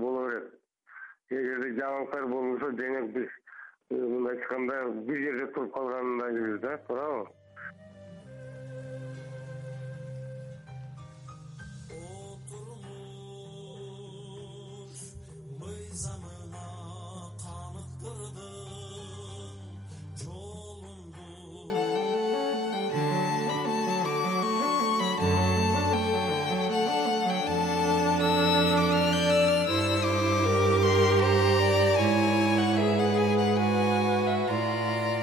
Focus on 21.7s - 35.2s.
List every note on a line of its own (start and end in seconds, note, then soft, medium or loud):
21.70 22.88 A4 medium
21.70 21.96 F#5 loud
21.74 21.96 E3 medium
21.94 22.15 G3 medium
21.94 22.15 G5 medium
22.13 22.34 A3 medium
22.13 22.74 F#5 loud
22.33 22.54 C#4 medium
22.53 22.75 A3 medium
22.72 22.91 G3 medium
22.72 22.91 G5 loud
22.91 23.12 D3 medium
22.91 23.55 D3 medium
22.91 25.14 F#4 medium
22.91 23.51 A5 loud
23.10 23.31 F#3 medium
23.30 23.50 A3 medium
23.48 23.69 D4 medium
23.48 23.66 B5 loud
23.67 23.88 A3 medium
23.67 24.07 A5 loud
23.87 24.06 F#3 medium
24.05 24.26 D3 medium
24.05 24.43 D6 loud
24.24 24.44 F#3 medium
24.42 24.63 A3 medium
24.42 25.01 C#6 loud
24.62 24.83 D4 medium
24.81 25.02 A3 medium
24.99 25.18 F#3 medium
24.99 25.19 B5 loud
25.17 25.82 F#2 loud
25.17 25.39 D3 medium
25.17 27.41 A4 medium
25.17 25.95 A5 loud
25.38 25.58 F#3 medium
25.56 25.77 A3 medium
25.75 25.96 D4 medium
25.93 26.15 A3 medium
25.93 26.70 G5 loud
26.13 26.32 F#3 medium
26.31 26.52 D3 medium
26.50 26.71 F#3 medium
26.69 26.89 A3 medium
26.69 27.31 F#5 loud
26.88 27.08 D4 medium
27.07 27.27 A3 medium
27.25 27.43 F#3 loud
27.30 27.48 G5 loud
27.44 29.65 F2 loud
27.44 29.64 D4 loud
27.44 28.16 A4 loud
27.44 28.21 A5 loud
28.20 28.96 A4 loud
28.20 28.79 E6 loud
28.77 28.94 D6 loud
28.93 29.69 D5 loud
28.93 29.14 F6 loud
29.13 29.31 G6 loud
29.29 29.50 E6 loud
29.48 29.66 F6 loud
29.66 31.95 G2 loud
29.66 30.46 E4 medium
29.66 30.46 C5 loud
29.66 30.05 E6 loud
30.03 30.83 D6 loud
30.44 31.98 G4 loud
30.44 30.81 A#4 loud
30.81 31.23 A#4 loud
30.81 31.21 C6 loud
31.19 31.61 C5 loud
31.19 31.98 A#5 loud
31.59 32.00 D5 loud
31.96 34.46 G#2 loud
31.96 32.79 E4 medium
31.96 32.79 C#5 medium
31.96 32.60 G#5 loud
32.58 32.78 F#5 loud
32.76 33.58 G#4 medium
32.76 33.59 B4 medium
32.76 33.00 E5 loud
32.99 33.19 F#5 loud
33.17 33.37 G#5 loud
33.38 33.58 F#5 loud
33.57 34.50 F#4 medium
33.57 34.50 B4 medium
33.57 34.28 G#5 loud
34.27 34.49 E5 medium
34.47 35.23 A2 medium
34.47 35.23 F4 medium
34.47 35.23 D5 medium
34.47 35.23 A#5 loud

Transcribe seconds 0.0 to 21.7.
боло берет. Эгерде жаңылыктар болбосо демек биз э, мындай айтканда бир жерде туруп калгандаибиз да туурабы? Отурмуш мыйзамына калыктырдың жолуңду